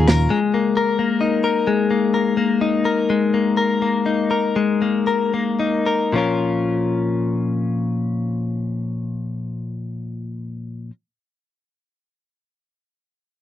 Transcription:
0.00 0.27 D#2 medium
0.00 0.29 A#2 medium
0.00 0.25 C#3 medium
0.00 0.25 F3 medium
0.00 0.25 A#3 medium
0.00 0.39 C#4 medium
0.00 0.25 F4 medium
0.00 0.39 F4 medium
0.08 0.39 A#4 medium
0.08 snare medium
0.30 1.66 G#3 medium
0.54 0.99 A#3 soft
0.77 1.43 A#4 medium
0.99 1.90 A#3 soft
1.21 2.60 D#4 soft
1.44 2.14 A#4 soft
1.67 3.09 G#3 medium
1.91 2.37 A#3 soft
2.14 2.85 A#4 soft
2.37 3.33 A#3 soft
2.61 4.05 D#4 soft
2.85 3.57 A#4 soft
3.10 4.55 G#3 medium
3.34 3.82 A#3 soft
3.57 4.30 A#4 soft
3.82 4.81 A#3 soft
4.06 5.58 D#4 soft
4.31 5.07 A#4 soft
4.56 6.13 G#3 medium
4.82 5.33 A#3 soft
5.07 5.86 A#4 soft
5.34 6.15 A#3 soft
5.59 6.16 D#4 soft
5.86 6.17 A#4 soft
6.13 10.90 A#2 soft
6.13 10.90 F3 soft
6.13 10.91 C#4 soft
6.13 10.92 F4 soft
6.18 10.92 A#4 soft

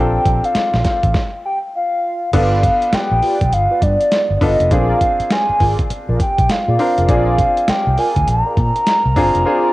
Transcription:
0.00 0.17 A#1 loud
0.00 1.17 C4 medium
0.00 1.17 D4 medium
0.00 1.17 F4 medium
0.00 1.16 A4 medium
0.00 0.47 G5 loud
0.26 0.39 A#1 medium
0.26 kick loud
0.26 closed hi-hat medium
0.44 1.45 F5 medium
0.44 closed hi-hat soft
0.55 muted fingered electric bass stroke soft
0.55 snare loud
0.55 closed hi-hat medium
0.74 0.82 A#1 medium
0.74 snare medium
0.85 kick medium
0.85 snare medium
0.85 closed hi-hat medium
1.03 1.11 A1 medium
1.03 kick medium
1.03 closed hi-hat soft
1.14 kick loud
1.14 snare medium
1.45 1.59 G5 medium
1.75 2.30 F5 medium
2.33 2.68 G1 loud
2.33 3.44 B3 medium
2.33 3.44 D4 medium
2.33 2.61 F4 loud
2.33 3.44 F4 medium
2.33 2.61 G4 medium
2.33 3.45 A4 medium
2.33 2.61 B4 medium
2.33 2.61 D5 loud
2.33 2.96 F5 loud
2.33 kick loud
2.33 closed hi-hat medium
2.33 crash medium
2.63 kick loud
2.63 closed hi-hat medium
2.82 closed hi-hat soft
2.93 3.55 G5 loud
2.93 muted fingered electric bass stroke soft
2.93 snare loud
2.93 closed hi-hat medium
3.11 3.19 A#1 loud
3.22 3.39 F4 medium
3.22 3.39 G4 medium
3.22 3.39 B4 medium
3.22 3.39 D5 medium
3.22 open hi-hat medium
3.41 3.49 B1 medium
3.41 kick medium
3.41 closed hi-hat soft
3.52 3.66 G1 medium
3.52 3.85 F5 loud
3.52 closed hi-hat medium
3.70 3.81 F4 medium
3.70 3.81 G4 medium
3.70 3.81 B4 medium
3.70 3.81 D5 medium
3.82 3.95 G2 medium
3.82 4.37 D5 loud
3.82 kick loud
3.82 closed hi-hat medium
4.01 closed hi-hat medium
4.12 snare loud
4.12 closed hi-hat medium
4.30 4.38 G1 medium
4.37 4.55 G1 loud
4.37 4.69 B3 medium
4.37 4.44 D5 medium
4.37 kick medium
4.41 4.69 D4 medium
4.41 4.69 F4 medium
4.41 4.70 A4 medium
4.41 4.72 D#5 loud
4.41 open hi-hat medium
4.60 4.68 F1 medium
4.60 closed hi-hat medium
4.71 4.93 A#1 loud
4.71 5.82 C4 medium
4.71 5.82 D4 medium
4.71 4.99 F4 loud
4.71 5.82 F4 medium
4.71 4.99 G#4 medium
4.71 5.82 G#4 medium
4.71 4.99 A#4 medium
4.71 4.99 D5 loud
4.71 5.33 F5 loud
4.71 kick loud
4.71 closed hi-hat medium
5.01 kick loud
5.01 closed hi-hat medium
5.20 muted fingered electric bass stroke soft
5.20 closed hi-hat soft
5.30 5.90 G#5 loud
5.30 snare loud
5.30 closed hi-hat medium
5.49 muted fingered electric bass stroke soft
5.60 5.74 G#1 medium
5.60 5.77 F4 medium
5.60 5.77 G#4 medium
5.60 5.77 A#4 medium
5.60 5.77 D5 medium
5.60 kick medium
5.60 open hi-hat medium
5.79 kick medium
5.79 closed hi-hat soft
5.90 muted fingered electric bass stroke medium
5.90 closed hi-hat medium
6.08 6.17 A#1 medium
6.08 6.18 F4 medium
6.08 6.18 G#4 medium
6.08 6.19 A#4 medium
6.08 6.19 D5 medium
6.20 6.52 G5 medium
6.20 kick medium
6.20 closed hi-hat medium
6.38 6.46 A#1 medium
6.38 kick medium
6.38 closed hi-hat medium
6.49 7.09 F5 medium
6.49 snare loud
6.49 closed hi-hat medium
6.67 6.76 A#2 medium
6.67 6.78 F4 medium
6.67 6.78 G#4 medium
6.67 6.78 A#4 medium
6.67 6.78 D5 medium
6.79 7.07 C4 medium
6.79 7.07 D4 medium
6.79 7.07 F4 medium
6.79 7.07 A#4 medium
6.79 open hi-hat medium
6.97 7.06 F1 loud
6.97 7.07 F4 medium
6.97 7.07 G#4 medium
6.97 7.08 A#4 medium
6.97 7.08 D5 medium
6.97 closed hi-hat medium
7.08 7.44 A#1 loud
7.08 8.19 C4 medium
7.08 8.20 D4 medium
7.08 7.36 F4 loud
7.08 8.20 F4 medium
7.08 7.36 G#4 medium
7.08 8.20 G#4 medium
7.08 7.37 A#4 medium
7.08 7.37 D5 loud
7.08 7.71 F5 loud
7.08 kick loud
7.08 closed hi-hat medium
7.38 kick loud
7.38 closed hi-hat medium
7.57 closed hi-hat soft
7.68 7.94 G5 loud
7.68 muted fingered electric bass stroke medium
7.68 snare loud
7.68 closed hi-hat medium
7.87 7.95 C2 medium
7.94 8.14 F4 medium
7.94 8.15 G#4 medium
7.94 8.15 A#4 medium
7.94 8.15 D5 medium
7.94 8.01 G5 medium
7.94 open hi-hat medium
7.99 8.30 G#5 medium
8.16 8.24 D2 medium
8.16 kick medium
8.16 closed hi-hat soft
8.28 8.41 A#1 loud
8.28 9.72 A#5 loud
8.28 closed hi-hat medium
8.46 8.56 F4 medium
8.46 8.56 G#4 medium
8.46 8.56 A#4 medium
8.46 8.56 D5 medium
8.57 8.71 A#2 loud
8.57 kick loud
8.57 closed hi-hat medium
8.76 closed hi-hat soft
8.87 snare loud
8.87 closed hi-hat medium
9.06 9.14 C2 medium
9.16 9.30 G1 loud
9.16 9.44 C4 medium
9.16 9.44 D4 medium
9.16 9.45 F4 medium
9.16 9.45 G#4 medium
9.16 kick medium
9.16 open hi-hat medium
9.35 9.43 F1 medium
9.35 closed hi-hat medium
9.46 9.72 C4 medium
9.46 9.72 D4 medium
9.46 9.72 F4 medium
9.46 9.72 G#4 medium
9.46 9.72 G#4 loud
9.46 9.72 A#4 medium
9.46 9.72 D5 loud

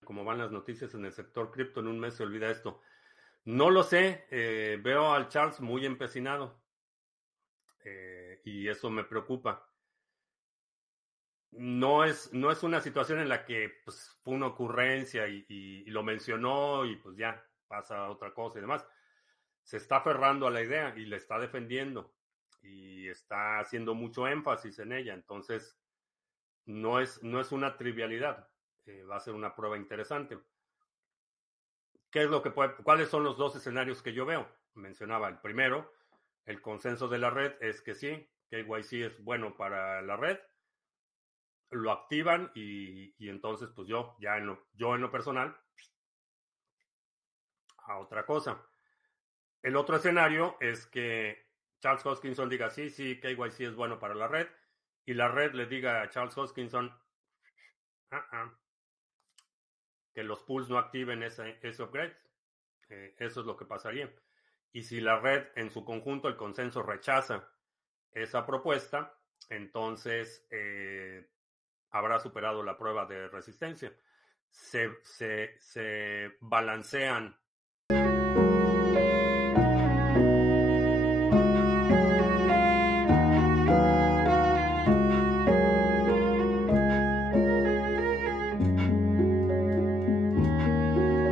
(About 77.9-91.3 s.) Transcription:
77.90 78.34 C#2 soft
77.90 78.06 G#4 medium
77.90 78.31 C#5 medium
78.04 78.97 F#4 medium
78.36 79.53 F#3 soft
78.36 79.53 G#3 soft
78.36 78.91 A#4 medium
78.95 79.55 F4 medium
78.95 79.52 C#5 medium
79.55 80.14 B1 medium
79.55 79.88 D#4 medium
79.55 80.69 F#5 medium
79.86 80.18 C#4 medium
80.15 81.28 B3 soft
80.15 81.32 D#4 medium
80.15 81.28 F#4 soft
80.15 81.28 D#5 medium
81.31 81.88 C#2 medium
81.31 81.91 F#4 medium
81.31 81.86 D#5 medium
81.89 83.04 F#3 medium
81.89 83.04 G#3 medium
81.89 82.20 G#4 medium
81.89 83.05 C#5 medium
82.19 82.49 F#4 medium
82.48 83.06 F4 medium
82.48 83.05 F5 medium
83.07 83.66 D#2 medium
83.07 83.38 D#4 medium
83.07 83.64 F#5 medium
83.37 83.69 F#4 medium
83.68 84.83 F#3 medium
83.68 84.83 D#4 soft
83.68 84.27 G#4 medium
83.68 84.83 B4 medium
83.68 84.23 F5 medium
84.25 84.58 F#4 medium
84.25 84.82 F5 medium
84.57 84.88 F4 medium
84.86 85.44 C#2 medium
84.86 85.49 F#4 medium
84.86 85.42 D#5 medium
85.47 86.67 F#3 soft
85.47 86.67 G#3 soft
85.47 86.10 G#4 medium
85.47 86.06 A#4 soft
85.47 86.04 C#5 medium
86.07 86.40 F4 medium
86.07 86.66 A#4 medium
86.39 86.70 F#4 soft
86.69 87.32 C#2 soft
86.69 87.27 G#4 soft
86.69 87.28 D#5 medium
87.33 88.55 G#3 soft
87.33 88.55 F4 soft
87.33 87.66 A#4 medium
87.33 87.92 C#5 soft
87.33 88.56 D#5 soft
87.65 87.99 G#4 soft
87.98 88.28 A#4 medium
88.26 88.58 G#4 soft
88.59 90.35 F#2 soft
88.59 90.34 G#3 soft
88.89 89.37 G#3 soft
89.19 89.67 F#4 soft
89.49 89.97 C#5 soft
89.77 90.26 F#4 soft
90.08 90.38 G#3 soft
90.37 91.31 D#2 soft
90.37 91.31 C#4 soft
90.66 91.14 A#3 soft
90.96 91.31 F#4 soft
91.25 91.31 C#5 soft

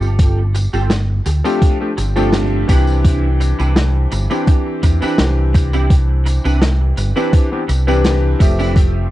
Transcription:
0.00 0.66 G1 loud
0.00 0.41 C4 medium
0.00 0.41 F4 medium
0.00 0.41 G4 medium
0.00 0.41 A4 loud
0.00 tambourine soft
0.19 kick loud
0.19 closed hi-hat loud
0.19 tambourine soft
0.54 muted clean electric guitar stroke medium
0.54 closed hi-hat medium
0.54 tambourine medium
0.73 1.19 G1 medium
0.73 0.90 C4 medium
0.73 0.90 F4 medium
0.73 0.90 G4 medium
0.73 0.90 A4 medium
0.73 tambourine soft
0.90 snare loud
0.90 closed hi-hat medium
0.90 tambourine soft
1.26 1.40 D2 loud
1.26 muted clean electric guitar stroke medium
1.26 closed hi-hat medium
1.26 tambourine medium
1.44 1.76 F3 medium
1.44 1.76 A3 medium
1.44 1.76 C4 medium
1.44 1.62 C4 medium
1.44 1.76 D4 medium
1.44 1.62 F4 medium
1.44 1.62 G4 medium
1.44 1.76 G4 loud
1.44 1.62 A4 medium
1.44 tambourine soft
1.62 kick loud
1.62 closed hi-hat medium
1.62 tambourine soft
1.80 1.89 F3 medium
1.80 1.90 A3 medium
1.80 1.90 C4 medium
1.80 1.90 D4 medium
1.80 1.90 G4 medium
1.97 2.62 G1 medium
1.97 muted clean electric guitar stroke loud
1.97 closed hi-hat medium
1.97 tambourine medium
2.16 2.65 F3 medium
2.16 2.65 A3 medium
2.16 2.65 C4 medium
2.16 2.33 C4 medium
2.16 2.65 D4 medium
2.16 2.33 F4 medium
2.16 2.33 G4 medium
2.16 2.65 G4 loud
2.16 2.33 A4 loud
2.16 tambourine soft
2.33 snare loud
2.33 closed hi-hat medium
2.33 tambourine soft
2.68 3.51 C2 loud
2.68 4.25 E3 medium
2.68 4.26 C4 medium
2.68 3.27 C4 medium
2.68 3.27 D4 medium
2.68 4.26 D4 medium
2.68 3.27 E4 medium
2.68 4.27 G4 medium
2.68 3.27 B4 loud
2.68 kick loud
2.68 closed hi-hat medium
2.68 tambourine medium
2.87 tambourine soft
3.05 kick loud
3.05 closed hi-hat loud
3.05 tambourine soft
3.40 muted clean electric guitar stroke medium
3.40 closed hi-hat medium
3.40 tambourine medium
3.59 4.05 C2 loud
3.59 3.76 C4 medium
3.59 3.76 D4 medium
3.59 3.76 E4 medium
3.59 3.76 B4 medium
3.59 tambourine soft
3.76 snare loud
3.76 closed hi-hat medium
3.76 tambourine soft
4.12 4.26 G1 loud
4.12 muted clean electric guitar stroke medium
4.12 closed hi-hat medium
4.12 tambourine medium
4.30 4.97 E3 medium
4.30 4.98 C4 medium
4.30 4.47 C4 medium
4.30 4.47 D4 medium
4.30 4.98 D4 medium
4.30 4.47 E4 medium
4.30 4.48 G4 medium
4.30 4.98 G4 medium
4.30 tambourine soft
4.47 kick loud
4.47 closed hi-hat loud
4.47 tambourine soft
4.83 4.97 E2 medium
4.83 muted clean electric guitar stroke medium
4.83 kick medium
4.83 closed hi-hat medium
4.83 tambourine medium
5.01 7.11 E3 medium
5.01 7.12 C4 medium
5.01 5.19 C4 medium
5.01 5.19 D4 medium
5.01 7.12 D4 medium
5.01 5.19 E4 medium
5.01 7.13 G4 medium
5.01 5.19 B4 loud
5.01 muted fingered electric bass stroke soft
5.01 tambourine soft
5.18 6.37 C2 loud
5.18 snare loud
5.18 closed hi-hat medium
5.18 tambourine soft
5.54 muted clean electric guitar stroke medium
5.54 kick loud
5.54 closed hi-hat medium
5.54 tambourine medium
5.73 5.90 C4 medium
5.73 5.90 D4 medium
5.73 5.90 E4 medium
5.73 5.91 G4 medium
5.73 tambourine soft
5.90 kick loud
5.90 closed hi-hat medium
5.90 tambourine soft
6.26 muted clean electric guitar stroke medium
6.26 closed hi-hat medium
6.26 tambourine medium
6.44 6.91 C2 medium
6.44 6.62 C4 medium
6.44 6.62 D4 medium
6.44 6.62 E4 medium
6.44 6.62 B4 medium
6.44 tambourine soft
6.62 snare loud
6.62 closed hi-hat medium
6.62 tambourine soft
6.97 7.11 G1 loud
6.97 muted clean electric guitar stroke loud
6.97 closed hi-hat medium
6.97 tambourine medium
7.16 7.47 E3 medium
7.16 7.48 C4 medium
7.16 7.33 C4 medium
7.16 7.33 D4 medium
7.16 7.48 D4 medium
7.16 7.33 E4 medium
7.16 7.48 G4 loud
7.16 7.47 B4 medium
7.16 7.33 B4 medium
7.16 tambourine soft
7.33 kick loud
7.33 closed hi-hat medium
7.33 tambourine soft
7.51 7.61 E3 medium
7.51 7.61 B3 medium
7.51 7.61 C4 medium
7.51 7.61 D4 medium
7.51 7.62 G4 medium
7.68 8.33 C2 medium
7.68 muted clean electric guitar stroke medium
7.68 closed hi-hat medium
7.68 tambourine medium
7.87 8.36 E3 medium
7.87 8.36 C4 medium
7.87 8.04 C4 medium
7.87 8.04 D4 medium
7.87 8.37 D4 medium
7.87 8.05 E4 medium
7.87 8.37 G4 loud
7.87 8.36 B4 medium
7.87 8.05 B4 medium
7.87 tambourine soft
8.04 snare loud
8.04 closed hi-hat medium
8.04 tambourine soft
8.39 9.11 F1 loud
8.39 9.11 F3 medium
8.39 9.11 A3 medium
8.39 9.11 C4 medium
8.39 9.11 G4 medium
8.39 9.11 E5 medium
8.39 muted clean electric guitar stroke medium
8.39 kick loud
8.39 closed hi-hat medium
8.39 tambourine medium
8.59 8.76 C4 medium
8.59 8.76 D4 medium
8.59 8.76 E4 medium
8.59 8.76 B4 medium
8.59 tambourine soft
8.76 kick loud
8.76 closed hi-hat medium
8.76 tambourine soft

